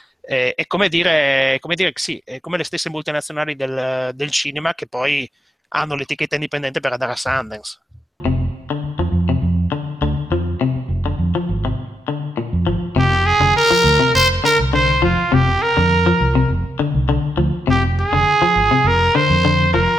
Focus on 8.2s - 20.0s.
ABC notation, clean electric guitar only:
X:1
M:4/4
L:1/16
Q:1/4=102
K:Fdor
V:1 name="Clean electric guitar" clef=bass
C,2 z D,2 F,2 C,2 z D,2 D,2 F,2 | C,2 z D,2 F,2 C,2 z D,2 B,,2 F,2 | C,2 z D,2 F,2 C,2 z D,2 D,2 F,2 | C,2 z D,2 F,2 C,2 z D,2 D,2 F,2 |
C,2 z D,2 F,2 C,2 z D,2 D,2 F,2 |]